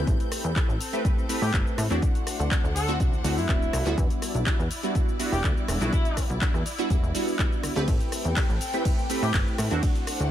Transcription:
Already playing: A3 C4 E4 G4 B4 G6
0.07 A1 C4 A4, kick, closed hi-hat, shaker
0.20 closed hi-hat, shaker
0.32 cross-stick, open hi-hat, shaker
0.44 E2, closed hi-hat, shaker
0.56 A3 C4 E4 G4 B4, kick, clap, closed hi-hat, shaker
0.69 A1, shaker
0.81 open hi-hat, shaker
0.93 A3 C4 E4 G4 B4, closed hi-hat, shaker
1.04 A3 C4 E4 G4 B4, kick, closed hi-hat, shaker
1.19 shaker
1.29 A3 C4 E4 G4 B4, open hi-hat, shaker
1.42 A2 G4, shaker
1.53 G1 A3 C4 E4 G4 B4, kick, clap, shaker
1.67 shaker
1.78 A2, cross-stick, open hi-hat, shaker
1.90 E2 A3 C4 D4 E4 F#4, closed hi-hat, shaker
2.02 D4 C5 F#5, kick, closed hi-hat, shaker
2.15 closed hi-hat, shaker
2.27 cross-stick, open hi-hat, shaker
2.40 D2, closed hi-hat, shaker
2.51 A3 C4 D4 E4 F#4, kick, clap, closed hi-hat, shaker
2.64 D2, shaker
2.76 A4, open hi-hat, shaker
2.88 A3 C4 D4 E4 F#4, closed hi-hat, shaker
3.00 C2 A3 C4 D4 E4 F#4, kick, closed hi-hat, shaker
3.13 D2, shaker
3.24 D2 A3 C4 D4 E4 F#4, open hi-hat, shaker
3.37 F#2 E4, shaker
3.49 D1 C4 D4 E4 F#4, kick, clap, closed hi-hat, shaker
3.62 shaker
3.73 C2, cross-stick, open hi-hat, shaker
3.85 D2 G3 B3 D4 E4 F#4, closed hi-hat, shaker
3.98 E2 E4 D5, kick, closed hi-hat, shaker
4.10 closed hi-hat, shaker
4.22 cross-stick, open hi-hat, shaker
4.35 B1, closed hi-hat, shaker
4.46 G3 B3 D4 E4 F#4, kick, clap, closed hi-hat, shaker
4.59 E2, shaker
4.71 open hi-hat, shaker
4.83 G3 B3 D4 E4 F#4, closed hi-hat, shaker
4.95 G3 B3 D4 E4 F#4, kick, closed hi-hat, shaker
5.09 shaker
5.19 G3 B3 D4 E4 F#4, open hi-hat, shaker
5.32 E1 G4, shaker
5.44 D2 G3 B3 D4 E4 F#4, kick, clap, closed hi-hat, shaker
5.57 shaker
5.68 E1, cross-stick, open hi-hat, shaker
5.80 B1 G3 B3 D4 E4 F#4, closed hi-hat, shaker
5.93 E4, kick, closed hi-hat, shaker
6.05 closed hi-hat, shaker
6.17 kick, cross-stick, open hi-hat, shaker
6.30 B1, closed hi-hat, shaker
6.41 G3 B3 D4 E4 F#4, kick, clap, closed hi-hat, shaker
6.54 E2, cross-stick, shaker
6.66 open hi-hat, shaker
6.78 G3 B3 D4 E4 F#4, closed hi-hat, shaker
6.90 E1 G3 D4 F#4, kick, closed hi-hat, shaker
7.03 E1, shaker
7.14 G3 B3 D4 E4 F#4, open hi-hat, shaker
7.28 shaker
7.39 G3 B3 E4 F#4, kick, clap, closed hi-hat, shaker
7.52 shaker
7.63 D2, cross-stick, open hi-hat, shaker
7.75 D2 A3 C4 E4 G4 B4, closed hi-hat, shaker
7.88 A1 C4 A4 G5, kick, closed hi-hat, ride, shaker
8.00 closed hi-hat, shaker
8.12 cross-stick, open hi-hat, shaker
8.25 E2, closed hi-hat, shaker
8.36 A3 C4 E4 G4 B4, kick, clap, closed hi-hat, ride, shaker
8.49 A1, shaker
8.61 open hi-hat, shaker
8.73 A3 C4 E4 G4 B4, closed hi-hat, shaker
8.85 A3 E4 G4, kick, closed hi-hat, ride, shaker
8.99 shaker
9.09 A3 C4 E4 G4 B4, open hi-hat, shaker
9.22 A2 G4, shaker
9.34 G1 C4 E4 G4 B4, kick, clap, closed hi-hat, ride, shaker
9.47 shaker
9.58 A2, cross-stick, open hi-hat, shaker
9.70 E2 A3 C4 D4 E4 F#4, closed hi-hat, shaker
9.83 D4 C5 F#5, kick, closed hi-hat, ride, shaker
9.95 closed hi-hat, shaker
10.07 cross-stick, open hi-hat, shaker
10.20 D2, closed hi-hat, shaker

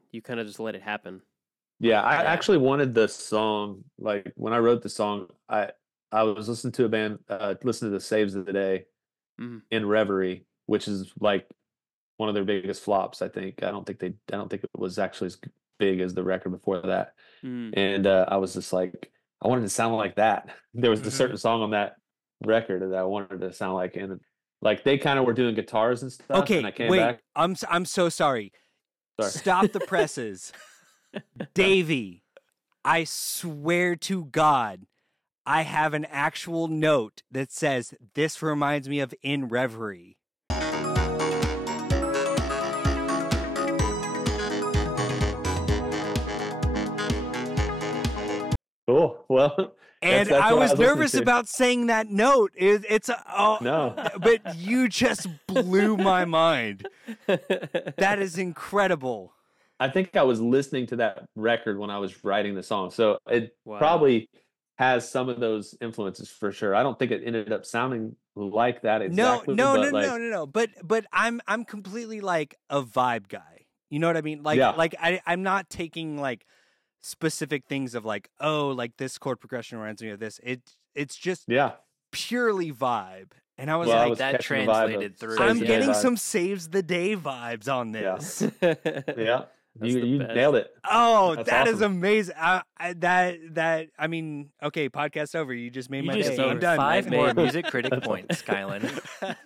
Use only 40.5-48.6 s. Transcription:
Already playing: D#3 A#3 C#4 D#4 F#4
40.50 D#5
40.60 D#3 F#4
40.72 D#2 D#4, closed hi-hat
40.84 C#4 D#6, closed hi-hat
40.96 D#2 F#4 A#4, kick, closed hi-hat
41.08 D#4
41.19 D#2 C#4 C#6, closed hi-hat
41.31 D#2 F#4, closed hi-hat
41.43 D#2 D#4, kick, snare, clap, closed hi-hat
41.55 C#4
41.67 D#2 A#5, closed hi-hat
41.79 D#4, closed hi-hat
41.90 C#2 E3 C#4 E4 G#4 C#5, kick, closed hi-hat
42.02 D#4 E6
42.14 C#3 C#4, closed hi-hat
42.26 E4 C#6, closed hi-hat
42.38 C#2 D#4 E5, kick, snare, clap, closed hi-hat
42.49 C#3 C#4 D#6
42.61 C#2 E4, closed hi-hat
42.73 D#4 D#6, closed hi-hat
42.85 C#2 C#4 E5, kick, closed hi-hat
42.97 E4
43.08 C#2 D#4 C#6, closed hi-hat
43.20 C#4, closed hi-hat
43.32 C#2 E4, kick, snare, clap, closed hi-hat
43.44 D#4
43.56 C#2 C#4 C#5 D#6, closed hi-hat
43.67 E4, closed hi-hat
43.79 G#2 B3 D#4 G#4 B5, kick, closed hi-hat
43.91 B3
44.03 G#4 B5, closed hi-hat
44.15 D#4, closed hi-hat
44.26 G#2 B3 G#5, kick, snare, clap, closed hi-hat
44.38 G#3 G#4
44.50 G#2 D#4, closed hi-hat
44.62 B3 D#6, closed hi-hat
44.74 G#2 G#4, kick, closed hi-hat, high tom
44.86 D#4, high tom
44.97 G#2 B3 C#6, closed hi-hat, mid tom
45.09 G#2 G#4, closed hi-hat, mid tom
45.21 G#2 D#4, kick, closed hi-hat, mid tom
45.33 B3
45.45 F#2 B5, floor tom, open hi-hat
45.56 D#4, closed hi-hat, floor tom
45.68 G#2 D#3 G#3 B3 D#4 G#4, kick, closed hi-hat
45.80 B3
45.92 G#2 G#4, closed hi-hat
46.04 G#2 G#3, closed hi-hat
46.15 B3, kick, snare, closed hi-hat
46.27 G#2 G#4
46.39 G#2 G#3, closed hi-hat
46.51 B3, closed hi-hat
46.63 G#4, kick, closed hi-hat
46.75 G#2 G#3
46.86 B3, closed hi-hat
46.98 G#3 G#4, closed hi-hat
47.10 G#2 G#3, kick, snare, closed hi-hat
47.22 B3
47.34 B2 G#4, closed hi-hat
47.46 closed hi-hat
47.57 G#2 B3, kick, closed hi-hat
47.69 G#4
47.81 G#2 G#3, closed hi-hat
47.93 G#2 B3, closed hi-hat
48.04 G#4, kick, snare, closed hi-hat
48.16 G#2 G#3
48.28 G#2 B3, closed hi-hat
48.40 G#4, closed hi-hat
48.52 G#3, kick, closed hi-hat

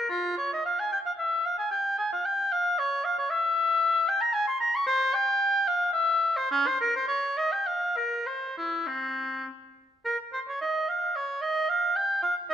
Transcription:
0.09 F4
0.38 C#5
0.53 D#5
0.65 F5
0.80 G#5
0.92 G5
1.06 F5
1.19 E5
1.46 F5
1.58 G#5
1.71 G5
1.98 G#5
2.13 F5
2.25 G5
2.52 F5
2.79 C#5
3.05 F5
3.19 C#5
3.30 E5
4.09 G5
4.21 A#5
4.33 G#5
4.48 C6
4.60 A#5
4.76 C#6
4.87 C5
5.14 G5
5.68 F5
5.93 E5
6.36 C5
6.51 C#4
6.67 C5
6.81 A#4
6.96 C5
7.08 C#5
7.38 D#5
7.52 G5
7.67 F5
7.96 A#4
8.27 C5
8.58 E4
8.87 C4
10.05 A#4
10.33 C5
10.48 C#5
10.61 D#5
10.88 F5
11.16 C#5
11.42 D#5
11.69 F5
11.96 G5
12.23 F5
12.50 D#5

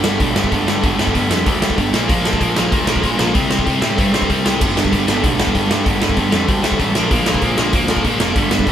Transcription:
0.03 G1 G2 D3 G3, snare
0.20 B1 G2 D3 G3, kick, open hi-hat
0.35 G1 G2 D3 G3, snare
0.44 kick
0.51 G1 G2 D3 G3, kick, open hi-hat
0.66 G2 D3 G3, snare
0.82 G1 G2 D3 G3, kick, open hi-hat
0.98 G1 G2 D3 G3, snare
1.07 kick
1.13 G1 G2 D3 G3, kick, open hi-hat
1.29 F2 G2 D3 G3, snare
1.45 D2 G2 D3 G3, kick, open hi-hat
1.61 D2 G2 D3 G3, snare
1.70 kick
1.77 G1 G2 D3 G3, kick, open hi-hat
1.92 A#1 A#2 F3 A#3, snare
2.08 A#1 A#2 F3 A#3, kick, open hi-hat
2.25 A#1 A#2 F3 A#3, snare
2.33 kick
2.40 A#1 A#2 F3 A#3, kick, open hi-hat
2.55 A#1 A#2 F3 A#3, snare
2.71 D2 A#2 F3 A#3, kick, open hi-hat
2.87 A#1 A#2 F3 A#3, snare
2.96 kick
3.02 A#1 A#2 F3 A#3, kick, open hi-hat
3.18 A#1 A#2 F3 A#3, snare
3.34 C2 C3 G3 C4, kick, open hi-hat
3.50 C2 C3 G3 C4, snare
3.59 kick
3.65 C2 C3 G3 C4, kick, open hi-hat
3.81 A2 C3 G3 C4, snare
3.97 G2 C3 G3 C4, kick, open hi-hat
4.13 G2 C3 G3 C4, snare
4.22 kick
4.29 C2 C3 G3 C4, kick, open hi-hat
4.45 C2 C3 G3 C4, snare
4.61 G1 G2 D3 G3, kick, crash
4.77 G1 G2 D3 G3, snare
4.85 kick
4.92 G1 G2 D3 G3, kick, open hi-hat
5.07 G1 G2 D3 G3, snare
5.23 B1 G2 D3 G3, kick, open hi-hat
5.39 G1 G2 D3 G3, snare
5.47 kick
5.53 G1 G2 D3 G3, kick, open hi-hat
5.69 G2 D3 G3, snare
5.85 G1 G2 D3 G3, kick, open hi-hat
6.00 G1 G2 D3 G3, snare
6.09 kick
6.16 G1 G2 D3 G3, kick, open hi-hat
6.31 F2 G2 D3 G3, snare
6.47 D2 G2 D3 G3, kick, open hi-hat
6.63 D2 G2 D3 G3, snare
6.72 kick
6.78 A1 G2 D3 G3, kick, open hi-hat
6.94 A#1 A#2 F3 A#3, snare
7.11 A#1 A#2 F3 A#3, kick, open hi-hat
7.26 A#1 A#2 F3 A#3, snare
7.34 kick
7.41 A#1 A#2 F3 A#3, kick, open hi-hat
7.57 A#1 A#2 F3 A#3, snare
7.73 D2 A#2 F3 A#3, kick, open hi-hat
7.88 A#1 A#2 F3 A#3, snare
7.97 kick
8.04 A#1 A#2 F3 A#3, kick, open hi-hat
8.19 F1 A#2 F3 A#3, snare
8.35 G1 G2 D3 G3, kick, open hi-hat
8.50 G1 G2 D3 G3, snare
8.59 kick
8.66 G1 G2 D3, kick, open hi-hat

